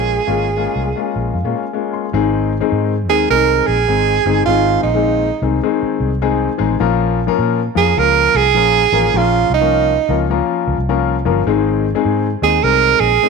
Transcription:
Already playing: A#1 G#3 A#3 C#4 F4 G#4
0.27 G#1 G#3 A#3 C#4 F4
0.57 G#3 A#3 C#4 F4
0.76 C2
0.96 G#3 A#3 C#4 F4
1.16 A#1
1.34 F2 F5
1.44 A#2 G#3 A#3 C#4 F4
1.56 G#5
1.73 G#3 A#3 C#4 F4
1.93 C6
2.13 G#1 D#3 G#3 C4 D#4 G#4
2.60 D#3 G#3 C4 D#4 G#4
2.72 G#2
3.09 D#2 D#3 G#3 C4 D#4 G#4 A#4
3.30 C2 D#3 G#3 C4 D#4 G#4 A#4
3.67 A#1 G#4
3.88 G#1 D#3 G#3 C4 D#4 G#4
4.25 G1 D#3 G#3 C4 D#4 G#4
4.46 G#1 D#3 G#3 C4 D#4 F4 G#4
4.83 A#1 D#4
4.94 D#3 G#3 C4 D#4 G#4
5.42 C2 D#3 G#3 C4 D#4 G#4
5.63 D#3 G#3 C4 D#4 G#4
5.83 muted fingered electric bass stroke
6.00 C2
6.22 D#3 G#3 C4 D#4 G#4
6.58 A1 D#3 G#3 C4 D#4 G#4
6.80 A#1 F3 A#3 C#4 F4 A#4
7.27 F3 A#3 C#4 F4 A#4
7.39 A#2
7.75 F2 F3 A#3 C#4 F4 G#4 A#4
7.97 C#2 F3 A#3 C#4 F4 A#4
8.34 C2 G#4
8.55 A#1 F3 A#3 C#4 F4 A#4
8.92 A1 F3 A#3 C#4 F4 A#4
9.14 A#1 F3 A#3 C#4 F4 A#4
9.50 C2
9.54 D#4
9.60 F3 A#3 C#4 F4 A#4
10.09 C#2 F3 A#3 C#4 F4 A#4
10.30 F3 A#3 C#4 F4 A#4
10.67 C#2
10.78 C2
10.89 F3 A#3 C#4 F4 A#4
11.25 G1 F3 A#3 C#4 F4 A#4
11.47 G#1 D#3 G#3 C4 D#4 G#4
11.95 D#3 G#3 C4 D#4 G#4
12.05 G#2
12.42 D#2 D#3 G#3 C4 D#4 G#4
12.63 C2 D#3 G#3 C4 D#4 G#4 A#4
13.00 A#1 G#4
13.22 D#3 G#3 C4 D#4 G#4

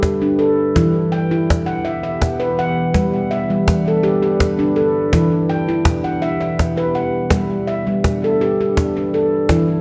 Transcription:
Already playing: G3 D4 G4 B4
0.03 cajon bass, cajon slap
0.22 D4
0.39 A4
0.76 E3 B3 E4 G4, cajon bass, cajon slap
0.96 cajon slap
1.12 G5
1.31 E4
1.50 cajon bass, cajon slap
1.66 F#5, cajon slap
1.85 E5
2.03 E5
2.22 cajon bass, cajon slap
2.40 B4
2.59 F#5
2.94 G3 D4 B4, cajon bass, cajon slap
3.13 cajon slap
3.31 E5
3.50 G3
3.68 cajon bass, cajon slap
3.88 A4
4.03 G4
4.22 G4
4.40 cajon bass, cajon slap
4.59 D4
4.76 A4
5.13 E3 B3 E4 G4, cajon bass, cajon slap
5.49 G5, cajon slap
5.69 E4
5.85 cajon bass, cajon slap
6.04 F#5
6.22 E5
6.40 E5
6.59 cajon bass, cajon slap
6.77 B4
6.95 F#5
7.30 G3 D4 B4, cajon bass, cajon slap
7.50 cajon slap
7.67 E5
7.87 G3
8.04 cajon bass, cajon slap
8.24 A4
8.41 G4
8.61 G4
8.77 cajon bass, cajon slap
8.97 D4
9.14 A4
9.49 E3 B3 E4 G4, cajon bass, cajon slap
9.68 cajon slap

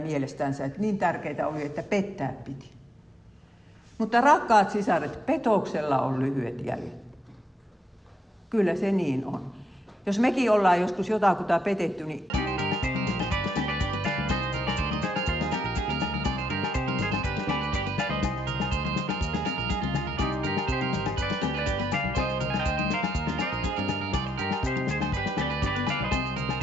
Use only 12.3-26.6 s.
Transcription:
12.33 C2 C4 D#4 D5 D#5 G5 C6, kick, snare, low agogo, maracas
12.38 G4
12.47 C5, snare, maracas
12.58 G2 D#4 G4 A#4, low conga, maracas
12.72 snare, low agogo
12.83 C3 G4 C5, kick, maracas
12.95 D#4 A#4, high conga
13.06 A#1 D#4, snare, maracas
13.19 D4 C5, snare, high conga, low agogo
13.31 G1 B4 D5 B5, kick, maracas
13.44 D4, snare
13.55 D2 C4 G4, snare, low agogo, maracas
13.68 B4 D5, maracas
13.80 G1 D4 G4, kick, maracas
13.93 B3 B4, maracas
14.04 B4 D5 F5, snare, low conga, low agogo, maracas
14.18 D2, high conga
14.29 C2 C4 D#4 C5 D#5 C6, kick, snare, low agogo, maracas
14.42 maracas
14.53 D#4 A#4, low conga, maracas
14.67 A#4 D5, snare, low agogo
14.76 D2 C5, kick, maracas
14.91 D#4 D#5, high conga
15.02 D#4 G#4 C5, snare, low conga, maracas
15.16 D4 A#4, snare, low agogo
15.26 D#2 F4 C5 D#5 F5 A#5, kick, maracas
15.41 D4 G#4, snare
15.51 C4 G4 A#4, snare, low agogo, maracas
15.64 A#1 A#4, maracas
15.75 D4 G#4, kick, maracas
15.88 D2 C4 A#4, snare, maracas
16.00 snare, low conga, low agogo, maracas
16.14 A#4, high conga
16.25 C2 C4 D5 G5 C6, kick, snare, low agogo, maracas
16.38 C5, snare, maracas
16.50 G2 D#4 G4 A#4, low conga
16.63 snare, low agogo
16.74 C3 G4 C5, muted clean electric guitar stroke, kick, maracas
16.88 D#4 A#4, high conga
16.98 G#1 D#4 C5, snare, low conga, maracas
17.03 G#4
17.11 C4 C5, snare, high conga, low agogo
17.23 G1 G4 B4 D5 B5, kick, maracas
17.37 D4, snare
17.47 D2 C4 G4 B4 D5, snare, low agogo
17.61 B4, maracas
17.72 G1 D4 G4 B4 D5, kick, snare, maracas
17.86 B3 B4, snare, maracas
17.98 B4 D5 F5, snare, low conga, low agogo, maracas
18.09 D2 C5 D#5, high conga
18.23 C2 D#4 D#5 C6, muted clean electric guitar stroke, kick, snare, low agogo, maracas
18.36 snare
18.47 A#4, low conga, maracas
18.60 snare, low agogo, maracas
18.71 D2 C5, kick, maracas
18.85 D#4 C5, high conga
18.96 D#4, snare, low conga, maracas
19.09 D4 A#4, snare, high conga, low agogo, maracas
19.21 D#2 F5 A#5, kick, maracas
19.33 D4 G#4, snare
19.45 C4 A#4, snare, low conga, low agogo, maracas
19.58 A#1 A#4, high conga, maracas
19.69 D4 G#4, kick, snare, high conga, maracas
19.82 C#2 C4 F4, high conga
19.94 snare, low conga, low agogo, maracas
20.07 A#4, low conga
20.18 C2 C4 D#4 G4 D5 G5 C6, kick, snare, low agogo, maracas
20.32 maracas
20.43 G2 D#4 G4 A#4, low conga, maracas
20.57 snare, low agogo
20.68 C3 C5, kick, maracas
20.72 G4 C5
20.81 D#4 A#4, high conga
20.93 G#1 D#4, snare, low conga, maracas
21.06 D4, snare, high conga, low agogo
21.17 G1 B4 D5 B5, kick, maracas
21.21 B4 D5
21.30 D4, snare
21.41 D2 C4 G4, snare, low agogo, maracas
21.54 B4, maracas
21.59 D5
21.66 G1 D4 G4, kick, snare, maracas
21.79 B3 B4, snare, maracas
21.92 D5 F5, snare, low conga, low agogo, maracas
22.04 B1, high conga
22.15 C2 C4 C5 D#5 C6, kick, snare, low agogo, maracas
22.20 D#5
22.29 snare, maracas
22.40 D#4 A#4, low conga, maracas
22.50 G#5, snare, low agogo
22.59 D#5 G5
22.65 D2 C5, kick, maracas
22.78 D#4 C5, high conga
22.90 D#4 A#4 F5, snare, low conga, maracas
23.03 D4 A#4, snare, high conga, low agogo
23.14 D#2 F5 A#5, kick, maracas
23.27 D4 F4, snare
23.38 C4 A#4 C5 D#5, snare, low agogo, maracas
23.52 A#1 A#4, maracas
23.63 D4 G#4, kick, snare, maracas
23.76 G2 C4 A#4 D5, maracas
23.88 snare, low conga, low agogo, maracas
24.01 A#4, high conga
24.13 C2 D5 D#5 G5 C6, muted steel-string acoustic guitar stroke, kick, snare, low agogo, maracas
24.27 muted clean electric guitar stroke, maracas
24.38 G2 D#4 G4 A#4, maracas
24.51 snare, low agogo
24.63 C3 G4, kick, maracas
24.67 C5
24.76 D#4, muted clean electric guitar stroke, high conga
24.87 D2 D#4 G#4 C5, snare, low conga, maracas
25.00 D4 C5, snare, high conga, low agogo
25.12 G1 B4 D5 B5, kick, maracas
25.17 G4 B4
25.26 D4, snare
25.37 D2 C4 G4 B4, snare, low agogo, maracas
25.41 D5
25.50 B4, maracas
25.62 G1 D4 G4, kick, snare, maracas
25.66 B4 D5
25.75 B3 B4, maracas
25.86 B4 D5 F5, snare, low conga, low agogo, maracas
26.00 B1 C5, high conga
26.04 D#5
26.11 C2 C4 C5 D#5 C6, kick, snare, low agogo, maracas
26.24 snare, maracas
26.36 D#4 A#4, low conga, maracas
26.49 snare, low agogo, maracas

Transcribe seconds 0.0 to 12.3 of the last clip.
mielestänsä, että niin tärkeitä oli, että pettää piti. Mutta rakkaat sisaret, petoksella on lyhyet jäljet. Kyllä se niin on. Jos mekin ollaan joskus jotakuta petetty, niin